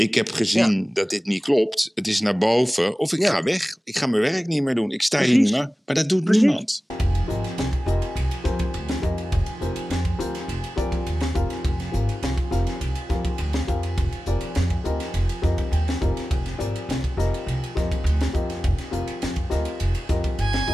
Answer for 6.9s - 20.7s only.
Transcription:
Already playing: F3 G3 C4 D#4 F4 A#4 F5 G#5
7.00 F1, kick, ride
7.15 ride
7.28 G#1 G3 C4 F4 A#4 D#5, hi-hat pedal
7.44 snare, ride
7.58 C2, snare, ride
7.73 kick, ride
7.86 F1 G3 C4 F4 A#4 D#5, hi-hat pedal
8.02 ride
8.15 C2, ride
8.31 ride
8.44 F2 G3 C4 F4 A#4 C5, kick, snare, hi-hat pedal
8.59 kick, ride
8.74 D2, ride
8.88 snare, ride
9.02 F2 G3 C4 F4 A#4 D#5, kick, hi-hat pedal
9.18 ride
9.32 F1, kick, ride
9.46 muted upright bass stroke, ride
9.61 F1 G3 C4 F4 A#4 C5, hi-hat pedal
9.76 ride
9.90 F2, snare, ride
10.05 kick, ride
10.18 D2 G3 C4 F4 A#4 C5, hi-hat pedal
10.35 snare, ride
10.48 F1, ride
10.64 ride
10.76 F2 G3 C4 F4 A#4 D5, kick, hi-hat pedal
10.92 muted upright bass stroke, kick, ride
11.06 D#2, ride
11.20 snare, ride
11.35 F1 G3 C4 F4 A#4 F5, kick, hi-hat pedal
11.50 snare, ride
11.65 F1, kick, ride
11.80 snare, ride
11.92 G#1 G3 C4 F4 A#4 F5, hi-hat pedal
12.09 ride
12.22 C2, snare, ride
12.38 kick, ride
12.51 F1 G3 C4 F4 A#4 F5, snare, hi-hat pedal
12.67 snare, ride
12.81 C2, ride
12.95 ride
13.09 F2 G3 C4 F4 A#4 F5, kick, snare, hi-hat pedal
13.25 kick, ride
13.38 D2, ride
13.53 snare, ride
13.67 F2 G3 C4 F4 A#4 F5, kick, hi-hat pedal
13.83 ride
13.98 F1, kick, ride
14.12 muted upright bass stroke, ride
14.26 F1 G3 C4 F4 A#4 D5, hi-hat pedal
14.41 ride
14.55 F2, snare, ride
14.70 kick, ride
14.84 D2 G3 C4 F4 A#4 D#5, hi-hat pedal
15.00 snare, ride
15.14 F1, ride
15.29 ride
15.42 F2 G3 C4 F4 A#4 D#5, kick, snare, hi-hat pedal
15.58 muted upright bass stroke, kick, ride
15.72 D#2 G5, ride
15.88 snare, ride
16.01 F1 G3 C4 F4 A#4 D#5, kick, hi-hat pedal
16.16 muted upright bass stroke, snare, ride
16.31 F1, kick, ride
16.46 snare, ride
16.58 G#1 G3 C4 F4 A#4 D5, hi-hat pedal
16.76 ride
16.89 C2, snare, ride
17.04 kick, ride
17.17 F1 G3 C4 F4 A#4 D#5, snare, hi-hat pedal
17.34 ride
17.47 C2, ride
17.64 ride
17.75 F2 G3 C4 F4 A#4 D#5, kick, snare, hi-hat pedal
17.92 kick, ride
18.04 D2, ride
18.20 snare, ride
18.33 F2 G3 C4 F4 A#4 D#5, kick, hi-hat pedal
18.50 snare, ride
18.64 F1, kick, ride
18.78 snare, ride
18.91 F1 G3 C4 F4 A#4 F5, hi-hat pedal
19.08 muted upright bass stroke, ride
19.22 F2, snare, ride
19.36 kick, ride
19.50 D2 G3 C4 F4 A#4 D#5, snare, hi-hat pedal
19.65 ride
19.80 F1, ride
19.95 ride
20.09 F2 G3 C4 F4 A#4 D#5, kick, snare, hi-hat pedal
20.24 muted upright bass stroke, kick, ride
20.39 G1 G#5, ride
20.53 snare, ride
20.67 F1 G3 C4 F4 A#4 D#5, kick, hi-hat pedal

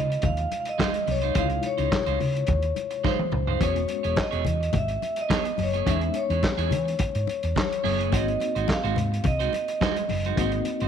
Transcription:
Already playing: C3 C#3 G#3 D#4 F4 D#5
0.10 muted clean electric guitar stroke, closed hi-hat
0.22 D#2 F5, muted clean electric guitar stroke, kick, closed hi-hat, muted conga, low conga
0.37 muted clean electric guitar stroke, closed hi-hat
0.52 closed hi-hat, muted conga
0.60 F5
0.65 D#5, muted clean electric guitar stroke, closed hi-hat
0.78 G#3 D#4 F4 C5, kick, snare, clap, high conga
0.94 muted clean electric guitar stroke, closed hi-hat
1.07 C2, muted clean electric guitar stroke, open hi-hat, high conga
1.11 C#5
1.21 G#3 D#4 F4 C5, closed hi-hat
1.34 C#2 C3 G#3 D#4 E4 F4 C5, kick, closed hi-hat, muted conga
1.39 F5
1.44 F4
1.49 muted clean electric guitar stroke, closed hi-hat
1.63 C#5, muted clean electric guitar stroke, closed hi-hat, muted conga
1.78 C#2 G#3 D#4 F4 C5, closed hi-hat
1.91 muted clean electric guitar stroke, kick, snare, clap, high conga
2.06 C#2 G#3 D#4 F4 C5, closed hi-hat
2.19 C#3, muted clean electric guitar stroke, open hi-hat, low conga
2.34 muted clean electric guitar stroke, closed hi-hat
2.47 D#2, muted clean electric guitar stroke, kick, closed hi-hat, muted conga, low conga
2.62 muted clean electric guitar stroke, closed hi-hat
2.76 closed hi-hat, muted conga
2.91 muted clean electric guitar stroke, closed hi-hat
3.04 G#3 D#4 F4 C5, kick, snare, high conga
3.19 muted clean electric guitar stroke, high tom
3.32 C#2, muted clean electric guitar stroke, mid tom, high conga
3.47 G#3 D#4 F4 C5, floor tom
3.60 E1 G#3 B3 C#4 E4 F#4 G#4 C#5, kick, closed hi-hat, muted conga
3.76 muted clean electric guitar stroke, closed hi-hat
3.88 muted clean electric guitar stroke, closed hi-hat, muted conga
4.03 E1 B3 E4 G#4 C#5, closed hi-hat
4.16 kick, snare, clap, high conga
4.21 D#5
4.31 E1 B3 E4 G#4 C#5, closed hi-hat
4.45 E2, muted clean electric guitar stroke, closed hi-hat, low conga
4.61 muted clean electric guitar stroke, closed hi-hat
4.73 G#1, muted clean electric guitar stroke, kick, closed hi-hat, muted conga, low conga
4.77 E5
4.88 muted clean electric guitar stroke, closed hi-hat
5.02 closed hi-hat, muted conga
5.16 muted clean electric guitar stroke, closed hi-hat
5.21 D#5
5.29 B3 E4 G#4 C#5, kick, snare, clap, high conga
5.45 muted clean electric guitar stroke, closed hi-hat
5.58 F#1, muted clean electric guitar stroke, open hi-hat, high conga
5.63 C#5
5.74 B3 E4 G#4 C#5, closed hi-hat
5.86 E2 G#3 B3 C#4 D#4 E4 G#4 C#5 E5, kick, closed hi-hat, muted conga
6.01 muted clean electric guitar stroke, closed hi-hat
6.14 C#5, muted clean electric guitar stroke, closed hi-hat, muted conga
6.30 E2 B3 E4 G#4 C#5, closed hi-hat
6.43 muted clean electric guitar stroke, kick, snare, clap, high conga
6.57 E2 B3 E4 G#4 C#5, closed hi-hat
6.71 E3, muted clean electric guitar stroke, closed hi-hat, low conga
6.85 muted clean electric guitar stroke, closed hi-hat
6.99 muted clean electric guitar stroke, kick, closed hi-hat, muted conga
7.15 G#2, muted clean electric guitar stroke, closed hi-hat
7.27 closed hi-hat, muted conga
7.43 E2, muted clean electric guitar stroke, closed hi-hat
7.56 C#5, muted clean electric guitar stroke, kick, snare, clap, high conga
7.70 muted clean electric guitar stroke, closed hi-hat
7.84 F#1 B3 E4 G#4 C#5, open hi-hat, high conga
7.99 B3 E4 G#4 C#5, closed hi-hat
8.10 G#1 G#3 A#3 C4 D#4 F#4 C5, kick, closed hi-hat, muted conga
8.15 D#5
8.27 muted clean electric guitar stroke, closed hi-hat
8.40 muted clean electric guitar stroke, closed hi-hat, muted conga
8.55 G#1 G#3 D#4 F#4 C5, closed hi-hat
8.68 F5, kick, snare, clap, high conga
8.84 G#1 G#3 D#4 F#4 C5, closed hi-hat
8.96 G#2, muted clean electric guitar stroke, closed hi-hat, low conga
9.12 muted clean electric guitar stroke, closed hi-hat
9.24 C2 D#5, muted clean electric guitar stroke, kick, closed hi-hat, muted conga, low conga
9.39 G#3 D#4 F#4 C5, closed hi-hat
9.53 muted clean electric guitar stroke, closed hi-hat, muted conga
9.68 muted clean electric guitar stroke, closed hi-hat
9.81 G#3 D#4 F#4 C5, kick, snare, clap, high conga
9.96 muted clean electric guitar stroke, closed hi-hat
10.09 F#1, muted clean electric guitar stroke, open hi-hat, high conga
10.25 G#3 D#4 F#4 C5, closed hi-hat
10.36 G#1 G#3 A#3 C4 D#4 F#4, kick, closed hi-hat, muted conga
10.40 F#4 C5
10.52 muted clean electric guitar stroke, closed hi-hat
10.65 muted clean electric guitar stroke, closed hi-hat, muted conga
10.80 G#1 G#3 D#4 F#4 C5, closed hi-hat

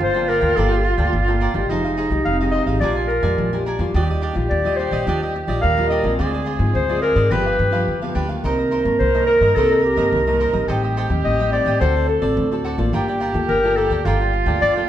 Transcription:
Already playing: F4 A4
0.00 G1 D3 C5
0.15 A#3 F4 A4 A#4 D5 G5
0.28 F4 A#4 D5 G5
0.41 D2 A#4 D5 G5
0.57 G1 G3 A#3 F4 A4 A#4 D5 G5
0.71 A#4 D5 G5
0.78 G4
0.84 F4, muted cavaquinho stroke
0.98 D2 A#3 F4 A4 A#4 D5 G5
1.13 G1 D3
1.28 A#3 F4 A4 A#4 D5 G5
1.41 F4 A#4 D5 G5
1.54 G1 G#3 D#4 G4 A#4 D5 G5
1.69 F1 F3 D#4 G#4 C5 F5
1.84 G#4 C5 F5
1.97 D#4 G#4 C5 F5
2.10 C2 G#3 D#4 G4, muted cavaquinho stroke
2.25 F1 C3 F5
2.40 G#3 D#4 G4 G#4 C5 F5
2.52 D#4 G#4 C5 D#5 F5
2.66 G#1 G#4 C5 F5
2.80 A#1 A#2 G#3 D4 F4 G4 A#4 D5 G#5
2.96 A#4 D5 G#5
3.08 A#4, muted cavaquinho stroke
3.22 F2 G#3 D4 G4 A#4 D5 G#5
3.38 A#1 F3
3.53 G#3 D4 G4 A#4 D5 G#5
3.66 D4 A#4 D5 G#5
3.79 F2 G3 D4 F4 A#4 D5 G#5
3.94 D#2 D#3 D4 G4 D5 D#5
4.10 G4 D5 D#5
4.22 D4 G4 D5 D#5
4.35 A#1 G3 D4 F4, muted cavaquinho stroke
4.49 D#2 A#2 D5
4.64 G3 D4 F4 G4 D5 D#5
4.76 D4 G4 C5 D5 D#5
4.91 A#1 G4 D5 D#5
5.06 D#2 D#3 G3 D4 F4 G4 D5 D#5
5.22 G4 D5 D#5
5.35 muted cavaquinho stroke
5.47 A#1 G3 D4 F4 G4 D5 D#5
5.62 D#2 A#2 A#4 F5
5.77 G3 D4 F4 G4 D5 D#5
5.89 D4 G4 D5 D#5
6.03 A#1 G#3 C4 F4 G4 D5 D#5
6.17 D2 D3 F4 G#4 C5 D5
6.33 G#4 C5 D5
6.45 F4 G#4 C5 D5
6.59 G#2 G#3 C4 F4, muted cavaquinho stroke
6.74 D2 D3 C5
6.89 G#3 C4 F4 G#4 C5 D5
7.02 F4 G#4 A#4 C5 D5
7.16 G#2 G#4 C5 D5
7.30 G1 G2 F3 B3 D4 G4 B4 F5
7.46 B4 F5
7.59 G2, muted cavaquinho stroke
7.71 F3 B3 D4 G4 B4 F5
7.87 F2 D3
8.02 F3 B3 D4 G4 B4 F5
8.15 D2 D4 G4 B4 F5
8.29 D#3 A#3 D4 G4 B4 F5
8.43 C2 C3 D#4 A#4 C5 D#5
8.58 A#4 C5 D#5
8.71 D#4 A#4 C5 D#5
8.85 G2 D#3 A#3 D4, muted cavaquinho stroke
8.99 C2 G2 C5
9.14 D#3 A#3 D4 A#4 C5 D#5
9.26 D#4 A#4 C5 D#5
9.41 G2 A#4 C5 D#5
9.55 C2 C3 D#3 A#3 D4 D#4 A4 A#4 C5 D#5
9.71 A#4 C5 D#5
9.84 G4, muted cavaquinho stroke
9.97 G2 D#3 A#3 D4 A#4 C5 D#5
10.12 C2 G2
10.27 D#3 A#3 D4 A#4 C5 D#5
10.40 D#4 A#4 C5 D#5
10.53 A#1 G3 C4 D#4 A#4 C5 D#5
10.68 A1 A2 G4 A4 C5 D#5 G5
10.83 C5 D#5 G5
10.97 A4 C5 D#5 G5
11.10 D#2 G3 C4 D#4, muted cavaquinho stroke
11.25 A1 A2 D#5
11.39 G3 C4 D#4 C5 D#5 G5
11.52 A4 C5 D5 D#5 G5
11.66 A1 C5 D#5 G5
11.80 D2 D3 C4 F#4 A4 C5 D5
11.96 A4 C5 D5
12.08 A4, muted cavaquinho stroke
12.22 A1 C4 F#4 A4 C5 D5
12.37 D2 A2
12.51 C4 F#4 A4 C5 D5
12.64 F#4 A4 C5 D5
12.78 A1 A#3 F4 A4 C5 D5
12.92 G1 G3 F4 G4 A#4 D5 G5
13.08 A#4 D5 G5
13.20 F4 A#4 D5 G5
13.34 D2 A#3 F4 A4, muted cavaquinho stroke
13.48 G1 D3 A#4
13.64 A#3 F4 A4 A#4 D5 G5
13.77 F4 A4 A#4 D5 G5
13.90 D2 A#4 D5 G5
14.05 G1 G3 A#3 F4 A4 A#4 D5 G5
14.20 A#4 D5 G5
14.33 muted cavaquinho stroke
14.46 D2 A#3 F4 A4 A#4 D5 G5
14.61 G1 D3 D5
14.76 A#3 F4 A4 A#4 D5 G5

